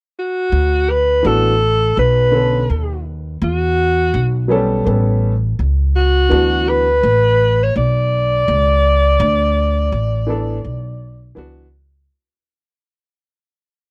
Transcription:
0.19 0.91 F#4 medium
0.52 1.21 D2 medium
0.90 1.28 B4 loud
1.23 1.93 A1 medium
1.23 1.52 E3 medium
1.23 1.52 B3 medium
1.23 1.53 D4 medium
1.23 1.53 F#4 medium
1.23 1.98 A4 medium
1.97 2.66 B1 medium
1.97 3.02 B4 loud
2.31 2.60 D3 medium
2.31 2.61 B3 medium
2.31 2.61 C#4 medium
2.31 2.62 A4 medium
2.70 3.38 D#2 medium
3.42 4.10 E2 loud
3.42 4.47 F#4 loud
4.14 4.82 B1 medium
4.48 4.57 F#3 medium
4.48 4.84 B3 medium
4.48 4.85 C#4 medium
4.48 4.86 A4 medium
4.55 4.83 G3 medium
4.84 5.55 A1 medium
4.84 5.30 G3 medium
4.84 5.31 B3 medium
4.84 5.32 C#4 medium
4.84 5.32 A4 medium
5.59 6.27 C#2 medium
5.96 6.70 F#4 medium
6.29 7.00 D2 loud
6.29 6.84 E3 medium
6.29 6.85 B3 medium
6.29 6.85 D4 medium
6.29 6.86 F#4 medium
6.69 7.65 B4 loud
7.03 7.72 A1 medium
7.63 7.76 C#5 medium
7.76 8.44 B1 medium
7.76 11.34 D5 loud
8.48 9.16 C#2 medium
9.20 9.88 D2 loud
9.92 10.61 A1 medium
10.27 10.55 E3 medium
10.27 10.56 B3 medium
10.27 10.57 D4 medium
10.27 10.57 A4 medium
10.65 11.33 B1 medium
11.35 12.05 C#2 medium
11.35 11.64 E3 medium
11.35 11.64 B3 medium
11.35 11.65 D4 medium
11.35 11.66 F#4 medium

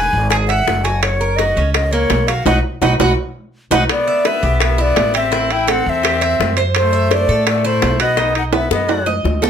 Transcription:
0.00 0.30 B4 medium
0.00 0.29 G#5 loud
0.13 0.63 G#1 medium
0.30 0.49 G#4 medium
0.30 0.36 G#5 loud
0.30 high bongo medium
0.30 high timbale loud
0.48 0.84 E5 medium
0.48 0.86 F#5 loud
0.48 high bongo soft
0.48 high timbale medium
0.67 1.51 F#1 medium
0.67 high bongo medium
0.67 low bongo medium
0.84 1.20 F#4 medium
0.84 1.04 G#5 medium
0.84 high bongo soft
0.84 high timbale medium
1.03 1.38 C#5 medium
1.03 high bongo medium
1.03 high timbale medium
1.21 1.38 A#4 medium
1.36 1.56 F#4 medium
1.36 1.74 D#5 medium
1.36 high bongo medium
1.36 high timbale medium
1.56 2.07 C#2 medium
1.56 1.92 C#4 medium
1.74 1.93 D#5 medium
1.74 high bongo medium
1.74 high timbale medium
1.91 2.27 A#3 medium
1.91 2.29 C#5 medium
2.10 2.44 B1 medium
2.10 high bongo medium
2.10 low bongo medium
2.10 high timbale medium
2.10 low timbale medium
2.28 2.45 F#4 medium
2.28 2.46 F5 medium
2.28 high timbale medium
2.45 2.59 B1 medium
2.45 2.58 D#4 medium
2.45 2.58 F#4 medium
2.45 2.58 B4 medium
2.45 2.58 F#5 medium
2.45 low bongo loud
2.45 high timbale loud
2.82 2.95 B1 loud
2.82 2.94 D#4 medium
2.82 2.94 F#4 medium
2.82 2.94 B4 medium
2.82 2.93 F#5 loud
2.82 low bongo medium
2.82 high timbale medium
3.00 3.13 B1 medium
3.00 3.12 D#4 medium
3.00 3.12 F#4 loud
3.00 3.12 B4 medium
3.00 3.12 F#5 medium
3.00 low bongo loud
3.00 high timbale medium
3.71 3.84 B1 medium
3.71 3.83 D#4 loud
3.71 3.83 F#4 medium
3.71 3.83 B4 loud
3.71 3.84 F#5 medium
3.71 low bongo medium
3.71 high timbale medium
3.89 4.27 B3 medium
3.89 4.29 D5 loud
3.89 high bongo medium
3.89 high timbale medium
4.08 4.25 E5 medium
4.25 4.62 B3 medium
4.25 4.42 B4 medium
4.25 4.62 E5 loud
4.25 high bongo medium
4.25 high timbale medium
4.43 4.93 B1 medium
4.43 4.78 G4 medium
4.60 4.81 B3 medium
4.60 4.83 E5 medium
4.60 high bongo medium
4.60 high timbale loud
4.78 5.16 B3 medium
4.78 5.13 E4 medium
4.78 5.16 D5 loud
4.96 5.80 A1 medium
4.96 high bongo medium
4.96 low bongo medium
4.96 high timbale medium
4.96 low timbale medium
5.14 5.54 C4 medium
5.14 5.32 G4 medium
5.14 5.53 E5 medium
5.14 high timbale medium
5.32 5.67 E4 medium
5.32 high bongo medium
5.51 5.71 E4 medium
5.51 5.72 G5 medium
5.51 high bongo soft
5.51 high timbale medium
5.67 5.88 C4 medium
5.67 6.02 A4 medium
5.67 5.91 F#5 loud
5.67 high bongo medium
5.67 high timbale loud
5.86 6.36 E2 loud
5.86 6.58 C4 loud
5.86 6.59 E5 loud
6.03 6.21 G4 medium
6.03 high bongo medium
6.03 high timbale loud
6.21 6.56 E5 medium
6.21 high bongo soft
6.21 high timbale medium
6.40 7.23 F#2 medium
6.40 high bongo medium
6.40 low bongo medium
6.57 6.92 C5 medium
6.57 high bongo soft
6.57 high timbale medium
6.75 7.13 A3 medium
6.75 7.14 C5 loud
6.75 high bongo medium
6.75 high timbale medium
6.93 7.10 E5 medium
7.11 7.47 A3 medium
7.11 7.28 C5 medium
7.11 7.47 D5 loud
7.11 high bongo medium
7.11 high timbale medium
7.28 7.78 A2 loud
7.28 7.63 A4 medium
7.47 7.65 A3 medium
7.47 7.67 D5 medium
7.47 high bongo medium
7.47 high timbale medium
7.64 8.01 A3 medium
7.64 7.99 E4 medium
7.64 8.01 C5 medium
7.82 8.66 B1 medium
7.82 high bongo medium
7.82 low bongo medium
7.82 high timbale medium
7.82 low timbale medium
8.00 8.34 B3 medium
8.00 8.17 F#4 medium
8.00 8.34 D#5 medium
8.00 high timbale medium
8.17 8.52 D#4 medium
8.17 high bongo medium
8.35 8.43 D#4 medium
8.35 8.44 F#5 medium
8.35 high bongo soft
8.35 high timbale medium
8.53 8.70 B3 medium
8.53 8.88 B4 medium
8.53 8.71 E5 medium
8.53 high bongo medium
8.53 high timbale medium
8.70 9.21 F#2 medium
8.70 9.12 B3 medium
8.70 9.14 D#5 medium
8.70 high bongo medium
8.89 9.06 F#4 medium
8.89 high timbale medium
9.06 9.41 D#5 medium
9.06 low bongo medium
9.24 9.49 D2 medium
9.24 low bongo medium
9.42 9.49 A4 medium
9.42 low bongo medium
9.42 low timbale medium

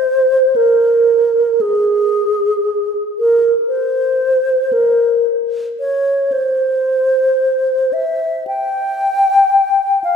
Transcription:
0.00 0.58 C5 medium
0.56 1.62 A#4 medium
1.61 2.96 G#4 medium
3.19 3.52 A#4 medium
3.68 4.74 C5 medium
4.73 5.26 A#4 medium
5.80 6.33 C#5 medium
6.32 7.95 C5 medium
7.93 8.47 E5 medium
8.47 10.02 G5 medium
10.04 10.16 F5 medium

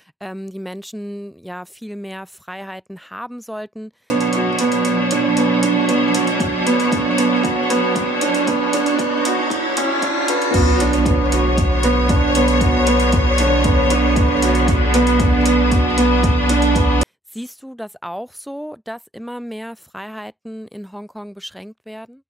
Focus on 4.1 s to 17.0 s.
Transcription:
4.10 10.50 B2 medium
4.10 10.50 F#3 medium
4.10 4.60 B3 medium
4.10 5.12 D4 medium
4.10 10.50 D4 medium
4.10 4.35 F#4 medium
4.10 10.50 C#5 medium
4.10 riser medium
4.20 closed hi-hat soft
4.33 4.49 F#4 medium
4.33 closed hi-hat soft
4.59 4.85 B3 medium
4.59 closed hi-hat medium
4.72 closed hi-hat soft
4.85 closed hi-hat soft
5.11 5.36 D4 medium
5.11 closed hi-hat medium
5.37 5.62 B3 medium
5.37 closed hi-hat soft
5.63 5.88 D4 medium
5.63 closed hi-hat medium
5.89 6.04 B3 medium
5.89 closed hi-hat soft
6.14 6.39 F#4 medium
6.14 closed hi-hat medium
6.27 closed hi-hat soft
6.40 kick loud
6.40 closed hi-hat soft
6.66 6.91 B3 medium
6.66 closed hi-hat medium
6.80 closed hi-hat soft
6.92 7.07 D4 medium
6.92 kick loud
6.92 closed hi-hat soft
7.18 7.33 B3 medium
7.18 closed hi-hat medium
7.43 7.59 F#4 medium
7.43 kick loud
7.43 closed hi-hat soft
7.70 7.95 B3 medium
7.70 closed hi-hat medium
7.95 kick loud
7.95 closed hi-hat soft
8.21 8.47 D4 medium
8.21 closed hi-hat medium
8.35 closed hi-hat soft
8.47 8.72 B3 medium
8.47 kick loud
8.47 closed hi-hat soft
8.73 8.98 D4 medium
8.73 closed hi-hat medium
8.86 closed hi-hat soft
8.99 9.14 B3 medium
8.99 kick loud
8.99 closed hi-hat soft
9.25 9.50 F#4 medium
9.25 closed hi-hat medium
9.50 kick loud
9.50 closed hi-hat soft
9.77 10.02 C#4 medium
9.77 closed hi-hat medium
10.02 10.28 D4 medium
10.02 kick loud
10.02 closed hi-hat soft
10.28 10.54 B4 medium
10.28 closed hi-hat medium
10.42 closed hi-hat soft
10.54 17.03 B1 medium
10.54 17.03 D3 medium
10.54 17.03 B3 medium
10.54 10.79 B3 medium
10.54 14.65 C#5 medium
10.54 kick loud
10.54 closed hi-hat soft
10.54 crash loud
10.54 sub drop medium
10.80 11.05 D4 medium
10.80 closed hi-hat medium
10.93 closed hi-hat soft
11.06 11.22 B3 medium
11.06 kick loud
11.06 closed hi-hat soft
11.32 11.57 F#4 medium
11.32 closed hi-hat medium
11.57 kick loud
11.57 closed hi-hat soft
11.83 12.09 B3 loud
11.83 closed hi-hat medium
12.09 12.25 D4 medium
12.09 kick loud
12.09 closed hi-hat soft
12.35 12.50 B3 medium
12.35 closed hi-hat medium
12.48 closed hi-hat soft
12.61 12.77 F#4 medium
12.61 kick loud
12.61 closed hi-hat soft
12.87 13.12 B3 loud
12.87 closed hi-hat medium
13.00 closed hi-hat soft
13.12 kick loud
13.12 closed hi-hat soft
13.38 13.64 D4 medium
13.38 closed hi-hat medium
13.64 13.90 B3 medium
13.64 kick loud
13.64 closed hi-hat soft
13.90 14.16 D4 medium
13.90 closed hi-hat medium
14.16 14.32 B3 medium
14.16 kick loud
14.16 closed hi-hat soft
14.42 14.67 F#4 medium
14.42 closed hi-hat medium
14.55 closed hi-hat soft
14.68 17.03 D4 medium
14.68 kick loud
14.68 closed hi-hat soft
14.94 15.19 B3 loud
14.94 closed hi-hat medium
15.07 closed hi-hat soft
15.20 15.35 D4 medium
15.20 kick loud
15.20 closed hi-hat soft
15.46 15.61 B3 medium
15.46 closed hi-hat medium
15.71 15.86 F#4 medium
15.71 kick loud
15.71 closed hi-hat soft
15.97 16.22 B3 medium
15.97 closed hi-hat medium
16.23 kick loud
16.23 closed hi-hat soft
16.49 16.74 D4 medium
16.49 closed hi-hat medium
16.62 closed hi-hat soft
16.75 17.00 B3 medium
16.75 kick loud
16.75 closed hi-hat soft

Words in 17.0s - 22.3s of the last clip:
Siehst du das auch so, dass immer mehr Freiheiten in Hongkong beschränkt werden?